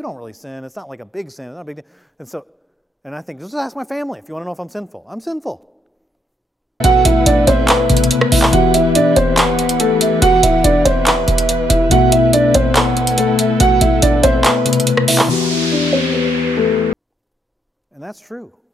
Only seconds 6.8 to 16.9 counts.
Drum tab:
HH |x-----x-----x-----x-----x-----x-x-x-x-----o-----|x-----x-----x-----x-----x-----x--x--x-----x-----|x-----x-----x-----x-----x-----x--x--x-----x-----|x-----x-----x-----x-----x-----x--x--x-----x-----|
CP |------------------------x--------------------x--|------------------------x-----------------------|------------------------x-----------------------|------------------------x-----------------------|
SD |---------------------------------------r--------|------------------------------------------------|------------------------------------------------|------------------------------------------------|

HH |x-----x-----x-----x-----x-----x-x-x-x-----o-----|------------------------------------------------|
CP |------------------------x--------------------x--|------------------------------------------------|
SD |---------------------------------------r--------|------------------------------------------------|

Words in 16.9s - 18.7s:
And that's true.